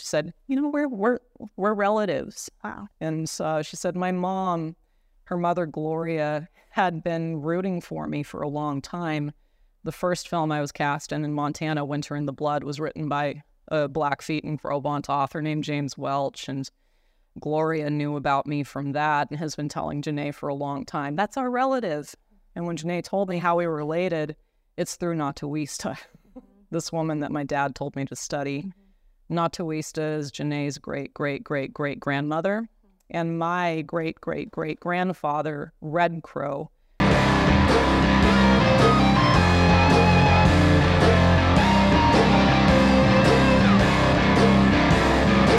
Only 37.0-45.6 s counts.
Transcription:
37.03 snare
37.11 fingered electric bass C1, overdriven electric guitar C2 G2, kick, open hi-hat
37.46 fingered electric bass D#1, overdriven electric guitar C2 G2, kick
37.66 fingered electric bass C1, overdriven electric guitar C2 G2, snare, open hi-hat
37.87 snare
38.02 overdriven electric guitar C2 G2, fingered electric bass C2, kick
38.22 overdriven electric guitar C2 A2, fingered electric bass C2, lead electric guitar A#4, kick, open hi-hat
38.58 fingered electric bass A#1, overdriven electric guitar C2 A2, lead electric guitar C5
38.78 fingered electric bass C1, overdriven electric guitar C2 G2, lead electric guitar D#5, snare, open hi-hat
38.99 lead electric guitar G5
39.14 fingered electric bass A#1, overdriven electric guitar C2 G2, lead electric guitar C6
39.34 fingered electric bass F1, overdriven electric guitar F2 C3, lead electric guitar G#5, kick, open hi-hat
39.69 fingered electric bass F1, overdriven electric guitar F2 C3, kick
39.88 fingered electric bass F1, overdriven electric guitar F2 C3, snare, open hi-hat
40.09 snare
40.25 fingered electric bass F1, overdriven electric guitar F2 C3
40.45 fingered electric bass F1, overdriven electric guitar F2 D3, kick, open hi-hat
40.80 fingered electric bass F1, overdriven electric guitar F2 D3
41.00 fingered electric bass F1, overdriven electric guitar F2 C3, snare, open hi-hat
41.36 overdriven electric guitar F2 C3
41.55 fingered electric bass C1, overdriven electric guitar C2 G2, lead electric guitar D5 A#5, kick, open hi-hat
41.75 lead electric guitar D5 A#5
41.91 fingered electric bass D#1, overdriven electric guitar C2 G2, kick
41.95 lead electric guitar D5 A#5
42.09 fingered electric bass C1, overdriven electric guitar C2 G2, open hi-hat
42.14 lead electric guitar A#4 G5, snare
42.33 lead electric guitar A#4 G5
42.47 overdriven electric guitar C2 G2, fingered electric bass C2
42.52 lead electric guitar A#4 G5
42.67 overdriven electric guitar C2 A2, fingered electric bass C2, lead electric guitar C5, kick, open hi-hat
43.03 fingered electric bass A#1, overdriven electric guitar C2 A2
43.23 fingered electric bass C1, overdriven electric guitar C2 G2, snare, open hi-hat
43.59 fingered electric bass A#1, overdriven electric guitar C2 G2
43.79 fingered electric bass C1, overdriven electric guitar C2 G2, kick, open hi-hat
44.15 fingered electric bass C1, overdriven electric guitar C2 G2, kick
44.35 fingered electric bass C1, overdriven electric guitar C2 G2, snare, open hi-hat
44.71 fingered electric bass C1, overdriven electric guitar C2 G2
44.90 fingered electric bass C1, overdriven electric guitar C2 A2, kick, open hi-hat
45.25 fingered electric bass C1, overdriven electric guitar C2 A2
45.46 fingered electric bass C1, overdriven electric guitar C2 G2, snare, open hi-hat

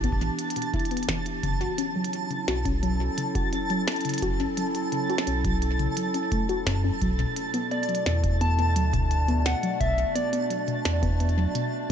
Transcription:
Already playing: sub bass A1, ambient pad E3 B3 D4 G4, synth texture A5
0.04 synth arpeggio sound B3, kick, closed hi-hat
0.13 kick
0.21 synth arpeggio sound E3, closed hi-hat
0.39 closed hi-hat
0.50 closed hi-hat
0.56 synth arpeggio sound B2, closed hi-hat
0.62 closed hi-hat
0.74 synth arpeggio sound E4, kick, closed hi-hat
0.79 closed hi-hat
0.85 closed hi-hat
0.91 synth arpeggio sound B3, closed hi-hat
0.97 closed hi-hat
1.03 closed hi-hat
1.08 synth arpeggio sound E3, kick, snare, closed hi-hat
1.26 closed hi-hat
1.43 sub bass F#1, synth arpeggio sound C#3, ambient pad F#3, kick, closed hi-hat
1.61 ambient pad C#4, synth arpeggio sound F#4, closed hi-hat
1.78 synth arpeggio sound C#4, ambient pad E4, closed hi-hat
1.96 synth arpeggio sound F#3
2.04 closed hi-hat
2.13 closed hi-hat
2.30 synth arpeggio sound C#3, closed hi-hat
2.35 ambient pad A4
2.48 sub bass B1, synth arpeggio sound F#4, snare
2.65 synth arpeggio sound C#4, kick, closed hi-hat
2.83 synth arpeggio sound F#3, closed hi-hat
3.18 synth arpeggio sound C#3, closed hi-hat
3.35 synth arpeggio sound F#4, kick, closed hi-hat
3.53 synth arpeggio sound C#4, closed hi-hat
3.70 synth arpeggio sound F#3, closed hi-hat
3.88 snare, closed hi-hat
3.92 closed hi-hat
3.96 closed hi-hat
4.01 closed hi-hat
4.05 synth arpeggio sound C#3, closed hi-hat
4.09 closed hi-hat
4.14 closed hi-hat
4.18 closed hi-hat
4.22 sub bass F#1, synth arpeggio sound F#4, kick, closed hi-hat
4.40 synth arpeggio sound C#4, closed hi-hat
4.57 synth arpeggio sound F#3, closed hi-hat
4.75 closed hi-hat
4.92 synth arpeggio sound C#3, closed hi-hat
5.10 synth arpeggio sound F#4, closed hi-hat
5.18 snare
5.27 sub bass B1, synth arpeggio sound C#4, closed hi-hat
5.45 synth arpeggio sound F#3, kick, closed hi-hat
5.62 closed hi-hat
5.79 synth arpeggio sound C#3, closed hi-hat
5.97 synth arpeggio sound F#3, closed hi-hat
6.14 synth arpeggio sound C#4, closed hi-hat
6.32 synth arpeggio sound A3, kick, closed hi-hat
6.49 synth arpeggio sound F#4, closed hi-hat
6.67 sub bass F#2, synth arpeggio sound C#4, kick, snare, closed hi-hat
6.84 synth arpeggio sound C#4
7.01 sub bass B1, ambient pad B2, synth arpeggio sound F#3, kick, closed hi-hat
7.19 synth arpeggio sound B2, closed hi-hat
7.36 closed hi-hat
7.52 ambient pad A3, synth arpeggio sound B3, closed hi-hat
7.71 synth arpeggio sound B3, soft synth lead D5, closed hi-hat
7.83 closed hi-hat
7.89 synth arpeggio sound F#3, closed hi-hat
7.95 closed hi-hat
8.06 sub bass E2, synth arpeggio sound B2, snare
8.17 ambient pad D4
8.24 kick, closed hi-hat
8.41 synth arpeggio sound B3, soft synth lead A5, closed hi-hat
8.58 synth arpeggio sound B3, closed hi-hat
8.76 sub bass D2, synth arpeggio sound F#3, closed hi-hat
8.93 synth arpeggio sound B2, ambient pad D5, kick, closed hi-hat
9.11 closed hi-hat
9.28 synth arpeggio sound B3, closed hi-hat
9.46 synth arpeggio sound B3, soft synth lead F#5, snare, closed hi-hat
9.63 synth arpeggio sound F#3, closed hi-hat
9.80 sub bass B1, synth arpeggio sound B2, soft synth lead E5, kick, closed hi-hat
9.98 closed hi-hat
10.15 synth arpeggio sound B3, soft synth lead D5, closed hi-hat
10.33 synth arpeggio sound B3, closed hi-hat
10.50 synth arpeggio sound F#3, closed hi-hat
10.68 synth arpeggio sound B2, closed hi-hat
10.85 sub bass E2, snare, closed hi-hat
11.03 synth arpeggio sound B3, kick, closed hi-hat
11.20 synth arpeggio sound B3, closed hi-hat
11.29 closed hi-hat
11.38 synth arpeggio sound F#3
11.55 synth arpeggio sound B2, closed hi-hat

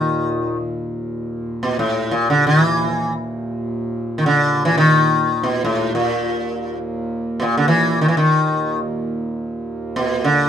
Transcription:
Already playing: harmonium D#2 A#2, sitar D#3
1.63 sitar B2
1.79 sitar A2
2.11 sitar A#2
2.30 sitar D3
2.47 sitar E3
4.18 sitar D#3
4.26 sitar D3
4.65 sitar E3
4.78 sitar D#3
5.43 sitar B2
5.65 sitar A2
5.95 sitar A#2
6.12 harmonium D#2 A#2
7.40 sitar A#2 B2
7.58 sitar D3
7.68 sitar E3
8.01 sitar D#3
8.08 sitar E3
8.17 sitar D#3
9.96 sitar B2
10.24 sitar D3

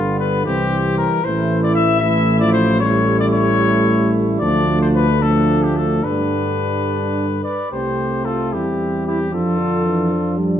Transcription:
Already playing: tuba G1, euphonium D3, french horn G3, flugelhorn B3, trumpet F4
0.20 trumpet B4
0.45 tuba C2, euphonium E3, french horn G3, flugelhorn C4, trumpet G4
0.98 trumpet A#4
1.23 tuba A1, euphonium E3, french horn A3, flugelhorn E4, trumpet C5
1.63 trumpet D5
1.75 trumpet E5
2.00 euphonium E3, french horn A3, flugelhorn E4, trumpet E5
2.39 euphonium F3, trumpet D5
2.52 trumpet C5
2.80 euphonium G3, french horn A3, flugelhorn E4, trumpet C#5
3.19 trumpet D5
3.33 trumpet C#5
4.40 tuba D2, euphonium F3, french horn A3, flugelhorn D4, trumpet D5
4.82 trumpet C5
4.95 trumpet B4
5.20 euphonium F3, french horn A3, flugelhorn D4, trumpet A4
5.63 trumpet G4
5.76 trumpet A4
6.03 tuba G2, euphonium D3, french horn G3, flugelhorn D4, trumpet B4
7.43 flugelhorn B4, trumpet D5
7.71 tuba C2, euphonium A3, french horn C4, flugelhorn G4, trumpet C5
8.25 flugelhorn F4, trumpet A4
8.52 tuba E2, euphonium G3, flugelhorn E4, trumpet G4
9.07 flugelhorn E4, trumpet G4
9.32 tuba F2, euphonium F3, french horn D4, flugelhorn F4, trumpet A4
9.58 euphonium D3
9.85 euphonium E3
10.11 euphonium F3
10.37 euphonium G3

